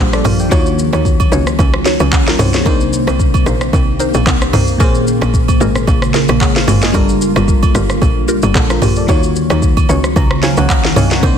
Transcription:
Already playing: ambient pad F3 A#3 D4 G4, fm electric piano G3 D4 F4 A4 A#4
0.00 log drum bass A#1, fm electric piano G4 C5
0.13 fm electric piano A4 D5, cross-stick, shaker
0.24 log drum bass A#1, synth pluck F4 G4 A#4, fm electric piano C5 F5, mid tom, open hi-hat, high agogo, shaker
0.39 fm electric piano D5 G5, shaker
0.49 log drum bass D#2, fm electric piano D#3 A#3 F4 F#4, ambient pad D#3 F#3 A#3 C#4, synth pluck D#4 F#4 C#5, kick, high agogo, shaker
0.54 fm electric piano C#5
0.66 shaker
0.79 shaker
0.93 log drum bass D#2, synth pluck D#4 F#4 C#5, cross-stick, high agogo, shaker
1.05 kick, shaker
1.20 kick, high agogo, shaker
1.32 log drum bass C#2, synth pluck D#4 F#4 C#5, shaker
1.47 cross-stick, shaker
1.59 log drum bass C#2, kick, high agogo, shaker
1.74 cross-stick
1.85 synth pluck D#4 F#4 C#5, snare, shaker
2.00 log drum bass C#2, high agogo, shaker
2.12 kick, clap, low woodblock, shaker
2.27 fm electric piano F4 A#4, snare, shaker
2.39 log drum bass C2, synth pluck D#4 F#4 C#5, fm electric piano F#4 C5, mid tom, open hi-hat, high agogo, shaker
2.53 fm electric piano G#4 C#5, snare, shaker
2.64 log drum bass C2, fm electric piano C3 A#3 D4 D#4, ambient pad C4 G4, synth pluck D#4 A#4 C5, kick, high agogo, shaker
2.69 fm electric piano C5
2.81 shaker
2.93 shaker
3.07 log drum bass C2, synth pluck D#4 A#4 C5, cross-stick, high agogo, shaker
3.20 kick, shaker
3.34 kick, high agogo, shaker
3.46 log drum bass A#1, synth pluck D#4 A#4 C5, cross-stick, shaker
3.61 cross-stick, shaker
3.73 log drum bass C2, kick, high agogo, shaker
4.00 synth pluck D#4 A#4 C5, shaker
4.14 log drum bass A#1, high agogo, shaker
4.27 log drum bass C2, kick, clap, low woodblock, shaker
4.41 cross-stick, shaker
4.53 log drum bass C2, synth pluck D#4 A#4 C5, mid tom, open hi-hat, high agogo, shaker
4.67 shaker
4.78 log drum bass A#1, fm electric piano A#2 A#3 C#4 G#4, ambient pad C#3 G#3 F4, synth pluck C#4 G#4 A#4, kick, high agogo, shaker
4.83 fm electric piano C5
4.95 shaker
5.07 shaker
5.21 log drum bass A#1, synth pluck C#4 G#4 A#4, cross-stick, high agogo, shaker
5.34 kick, shaker
5.48 kick, high agogo, shaker
5.60 log drum bass G#1, synth pluck C#4 G#4 A#4, shaker
5.75 cross-stick, shaker
5.87 log drum bass A#1, kick, high agogo, shaker
6.02 cross-stick, shaker
6.14 synth pluck C#4 G#4 A#4, snare, shaker
6.28 log drum bass A#1, cross-stick, high agogo, shaker
6.41 fm electric piano G#4 C#5, kick, clap, low woodblock, shaker
6.56 fm electric piano C5 F5, snare, shaker
6.67 log drum bass G#1, synth pluck C#4 G#4 A#4, mid tom, open hi-hat, high agogo, shaker
6.82 fm electric piano D#5 G#5, snare, shaker
6.92 log drum bass G1, ambient pad D3 G3, fm electric piano G3 D4 F4 A4, synth pluck F4 G4 A#4, kick, high agogo, shaker
6.98 fm electric piano A#4
7.09 shaker
7.22 shaker
7.36 log drum bass G1, synth pluck F4 G4 A#4, cross-stick, high agogo, shaker
7.48 kick, shaker
7.63 kick, high agogo, shaker
7.75 log drum bass G1, synth pluck F4 G4 A#4, cross-stick, shaker
7.90 cross-stick, shaker
8.02 log drum bass A#1, kick, high agogo, shaker
8.28 synth pluck F4 G4 A#4, shaker
8.42 log drum bass G1, high agogo, shaker
8.55 log drum bass A#1, fm electric piano D4 A4, kick, clap, low woodblock, shaker
8.70 fm electric piano F4 A#4, cross-stick, shaker
8.82 log drum bass A#1, synth pluck F4 G4 A#4, fm electric piano G4 C5, mid tom, open hi-hat, high agogo, shaker
8.96 fm electric piano A4 D5, shaker
9.07 log drum bass D#2, ambient pad C#3 D#3 F#3, fm electric piano D#3 A#3 F4 F#4, synth pluck D#4 F#4 C#5, kick, high agogo, shaker
9.12 fm electric piano C#5
9.23 shaker
9.36 shaker
9.50 log drum bass D#2, synth pluck D#4 F#4 C#5, cross-stick, high agogo, shaker
9.62 kick, shaker
9.77 kick, high agogo, shaker
9.89 log drum bass C#2, synth pluck D#4 F#4 C#5, fm electric piano C#6, shaker
10.04 cross-stick, shaker
10.16 log drum bass C#2, fm electric piano A#5, kick, high agogo, shaker
10.31 cross-stick
10.42 synth pluck D#4 F#4 C#5, fm electric piano C5 F5 G#5, snare, shaker
10.57 log drum bass C#2, fm electric piano C#5 F#5, high agogo, shaker
10.69 fm electric piano F5 F#5 A#5, kick, clap, low woodblock, shaker
10.84 snare, shaker
10.96 log drum bass C2, synth pluck D#4 F#4 C#5, fm electric piano D#5 F5 G#5, mid tom, open hi-hat, high agogo, shaker
11.10 fm electric piano C#5 F#5, snare, shaker
11.21 log drum bass C2, fm electric piano C3 A#3 D4 D#4, synth pluck D#4 A#4 C5, kick, high agogo, shaker
11.26 fm electric piano C5

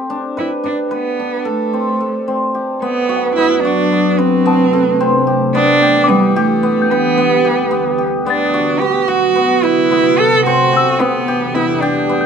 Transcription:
Already playing: hammered dulcimer C4 G4 A4
0.10 hammered dulcimer D4
0.37 cello E4, hammered dulcimer B4
0.64 hammered dulcimer D4, cello D4
0.91 cello B3, hammered dulcimer B4
1.20 hammered dulcimer D4
1.45 cello A3, hammered dulcimer A4
1.73 hammered dulcimer C4
2.00 hammered dulcimer A4
2.28 hammered dulcimer C4
2.55 hammered dulcimer G4
2.82 ambient pad F#3 D4 B4, hammered dulcimer B3, cello B3
3.09 hammered dulcimer F#4
3.17 celesta F#5
3.36 hammered dulcimer B3, cello E4
3.64 cello D4, hammered dulcimer F#4
3.92 hammered dulcimer B3
4.18 ambient pad C3 A3 C4, cello C4, hammered dulcimer B4
4.46 hammered dulcimer B3, celesta A5
4.73 hammered dulcimer A4
5.00 hammered dulcimer C4
5.27 hammered dulcimer G4
5.55 ambient pad E3 D4 G4, hammered dulcimer B3, cello D4
5.82 hammered dulcimer G4
6.04 celesta D6
6.09 cello G3, hammered dulcimer B3
6.36 cello A3, hammered dulcimer G4
6.63 hammered dulcimer B3
6.82 celesta G6
6.90 ambient pad D3 B3, cello B3, hammered dulcimer B4
7.18 hammered dulcimer B3
7.45 hammered dulcimer G4
7.71 hammered dulcimer B3
7.98 hammered dulcimer G4
8.26 hammered dulcimer B3, cello D4, ambient pad F#4, celesta A6
8.54 hammered dulcimer F#4
8.79 hammered dulcimer B3, cello G4
9.08 hammered dulcimer F#4, cello F#4
9.35 hammered dulcimer B3
9.63 ambient pad C3 A4, cello E4, hammered dulcimer B4
9.91 hammered dulcimer B3
10.19 cello A4, hammered dulcimer A4
10.46 hammered dulcimer C4, cello F#4
10.73 hammered dulcimer G4
10.77 celesta E6
11.00 ambient pad E3 D4 G4, hammered dulcimer B3, cello B3
11.28 hammered dulcimer G4
11.54 hammered dulcimer B3, cello E4
11.80 cello D4, hammered dulcimer G4
12.09 hammered dulcimer B3
12.21 celesta G6

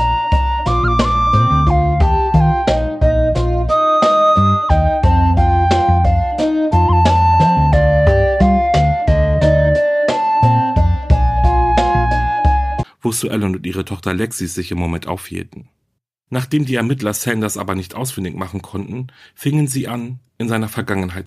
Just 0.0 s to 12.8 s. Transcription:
Already playing: fingered electric bass A#1, flute A#5
0.00 twelve-string acoustic guitar D4
0.32 twelve-string acoustic guitar D4, kick, closed hi-hat
0.66 fingered electric bass A#1, twelve-string acoustic guitar F4, flute D6, snare, closed hi-hat
0.83 fingered electric bass A#1, flute F6
0.88 flute D6
0.99 twelve-string acoustic guitar D4, flute C6, snare, closed hi-hat
1.05 flute D6
1.33 fingered electric bass A#2, twelve-string acoustic guitar C4, closed hi-hat
1.50 fingered electric bass D2
1.67 twelve-string acoustic guitar F4, flute F5, kick, closed hi-hat
2.00 fingered electric bass D#2, twelve-string acoustic guitar G4, flute A5, kick, closed hi-hat
2.34 fingered electric bass D#3, twelve-string acoustic guitar F4, flute A5, kick, closed hi-hat
2.41 flute G5
2.67 fingered electric bass A#1, twelve-string acoustic guitar D#4, snare, closed hi-hat
3.01 fingered electric bass A#1, twelve-string acoustic guitar D#4, flute D#5, kick, closed hi-hat
3.35 fingered electric bass A#1, twelve-string acoustic guitar F4, snare, closed hi-hat
3.69 twelve-string acoustic guitar D#4, flute D#6, closed hi-hat
4.02 twelve-string acoustic guitar D#4, snare, closed hi-hat
4.35 fingered electric bass G2, twelve-string acoustic guitar D4, closed hi-hat
4.69 fingered electric bass D#2, twelve-string acoustic guitar D#4, flute G5, kick, snare, closed hi-hat
5.03 fingered electric bass F2, twelve-string acoustic guitar C4, flute A5, kick, closed hi-hat
5.36 twelve-string acoustic guitar F4, flute G5, kick, closed hi-hat
5.71 twelve-string acoustic guitar F4, snare, closed hi-hat
5.88 fingered electric bass F2
6.04 twelve-string acoustic guitar D4, flute F5, kick, closed hi-hat
6.38 twelve-string acoustic guitar D#4, snare, closed hi-hat
6.72 fingered electric bass F2, twelve-string acoustic guitar F4, flute A5, closed hi-hat
6.89 fingered electric bass F2, flute A5 C6
7.05 twelve-string acoustic guitar D4, flute G#5, snare, closed hi-hat
7.09 flute A5
7.40 fingered electric bass F3, twelve-string acoustic guitar C4, snare, closed hi-hat
7.57 fingered electric bass D2
7.73 twelve-string acoustic guitar F4, flute D5, kick, snare, closed hi-hat
8.07 fingered electric bass G2, twelve-string acoustic guitar G4, kick, closed hi-hat
8.40 fingered electric bass G3, twelve-string acoustic guitar F4, flute F5, kick, snare, closed hi-hat
8.74 fingered electric bass D2, twelve-string acoustic guitar D4, snare, closed hi-hat
9.07 fingered electric bass D2, twelve-string acoustic guitar D3, flute D#5, kick, closed hi-hat
9.41 fingered electric bass D2, twelve-string acoustic guitar D#4, flute D5, snare, closed hi-hat
9.75 twelve-string acoustic guitar D4, closed hi-hat
10.08 twelve-string acoustic guitar D4, flute A5, snare, closed hi-hat
10.42 fingered electric bass A#2, twelve-string acoustic guitar C4, closed hi-hat
10.76 fingered electric bass F2, twelve-string acoustic guitar D4, kick, closed hi-hat
11.10 fingered electric bass A#1, twelve-string acoustic guitar D4, flute G#5, kick, closed hi-hat
11.44 twelve-string acoustic guitar F4, kick, closed hi-hat
11.77 twelve-string acoustic guitar F4, snare, closed hi-hat
11.95 fingered electric bass A#1
12.11 twelve-string acoustic guitar D4, closed hi-hat
12.45 twelve-string acoustic guitar D4, kick, closed hi-hat
12.78 fingered electric bass A#1, twelve-string acoustic guitar F4, closed hi-hat

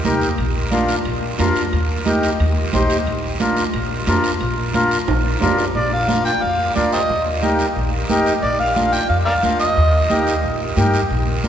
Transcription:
0.04 upright bass C2, accordion D#4 G4 A#4, high conga, short guiro
0.21 short guiro
0.37 upright bass A#1, high conga, high timbale, long guiro
0.71 accordion D4 F4 A#4, high conga, high timbale, short guiro
0.89 high timbale, short guiro
1.05 upright bass A#1, high conga, high timbale, long guiro
1.39 upright bass F2, accordion D4 F4 A#4, high conga, high timbale, low timbale, short guiro
1.56 high timbale, short guiro
1.73 upright bass D#2, high conga, high timbale, long guiro
2.05 accordion D#4 G4 A#4, high conga, high timbale, short guiro
2.23 high timbale, short guiro
2.40 upright bass D#2, high conga, high timbale, long guiro
2.73 upright bass A#1, accordion D#4 G4 C5, high conga, high timbale, low timbale, short guiro
2.90 high timbale, short guiro
3.06 upright bass A#1, high conga, high timbale, long guiro
3.40 accordion D4 F4 A#4, high conga, high timbale, short guiro
3.57 high timbale, short guiro
3.74 upright bass A#1, high conga, high timbale, long guiro
4.07 upright bass F2, accordion D4 F4 A#4, high conga, high timbale, low timbale, short guiro
4.24 high timbale, short guiro
4.41 upright bass A#1, high conga, high timbale, long guiro
4.74 accordion D4 F4 A#4, high conga, high timbale, short guiro
4.91 high timbale, short guiro
5.08 upright bass A#1, high conga, high timbale, long guiro
5.24 high timbale
5.41 upright bass F2, accordion D4 F4 A#4, high conga, low timbale, short guiro
5.58 low timbale, short guiro
5.75 upright bass A#1, harmonica D5, high conga, long guiro
5.93 harmonica F5
6.08 accordion D4 F4 A#4, harmonica F5, high conga, short guiro
6.25 harmonica G5, short guiro
6.42 upright bass F2, harmonica F5, high conga, long guiro
6.75 upright bass D2, accordion D4 F4 A#4, harmonica D5, high conga, short guiro
6.93 harmonica G4 C5 D#5, short guiro
7.09 upright bass D#2, high conga, long guiro
7.42 accordion D#4 G4 A#4, high conga, short guiro
7.59 short guiro
7.76 upright bass A#1, high conga, long guiro
8.09 upright bass F2, accordion D#4 G4 A#4, high conga, short guiro
8.26 short guiro
8.42 upright bass A#1, harmonica D5, high conga, long guiro
8.60 harmonica F5
8.75 accordion D4 F4 A#4, harmonica F5, high conga, short guiro
8.93 harmonica G5, short guiro
9.09 upright bass F2, harmonica F5, high conga, long guiro
9.25 harmonica A#4 D5 F5
9.43 upright bass D2, accordion D4 F4 A#4, high conga, short guiro
9.60 harmonica D#5, short guiro
9.76 upright bass D#2, high conga, long guiro
10.10 accordion D#4 G4 A#4, high conga, short guiro
10.27 short guiro
10.43 upright bass A#1, high conga, long guiro
10.77 upright bass G2, accordion D#4 G4 A#4, high conga, short guiro
10.94 short guiro
11.10 upright bass A#1, high conga, long guiro
11.44 accordion D4 F4, high conga, short guiro

